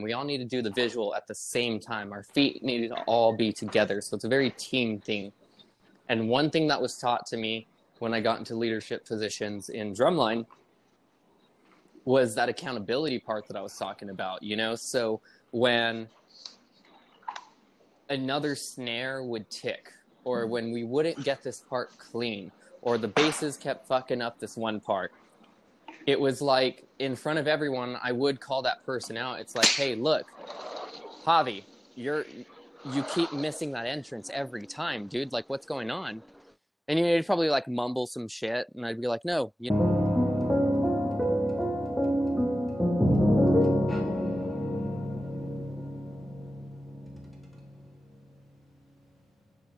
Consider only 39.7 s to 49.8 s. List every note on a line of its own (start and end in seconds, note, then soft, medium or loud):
39.70 43.09 C#2 soft
39.70 40.01 G#2 soft
39.70 41.99 D#5 medium
39.79 40.35 F3 soft
40.15 40.71 B3 soft
40.50 41.08 C#4 soft
40.83 41.43 F4 soft
41.19 41.82 B4 soft
41.58 42.23 F4 soft
41.97 42.64 C#4 soft
42.37 43.06 B3 soft
42.80 43.43 F3 soft
43.01 47.02 F#1 soft
43.10 47.11 C#2 soft
43.19 43.56 G#2 soft
43.19 47.20 F#3 soft
43.28 47.29 A#3 soft
43.38 47.39 C#4 soft
43.46 47.47 F#4 soft
43.54 47.55 A#4 soft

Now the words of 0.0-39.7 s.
We all need to do the visual at the same time. Our feet need to all be together. So it's a very team thing. And one thing that was taught to me when I got into leadership positions in drumline was that accountability part that I was talking about, you know? So when another snare would tick, or hmm. when we wouldn't get this part clean, or the basses kept fucking up this one part, it was like in front of everyone, I would call that person out. It's like, hey, look, Javi, you're you keep missing that entrance every time, dude. Like, what's going on? And you know, he'd probably like mumble some shit, and I'd be like, no, you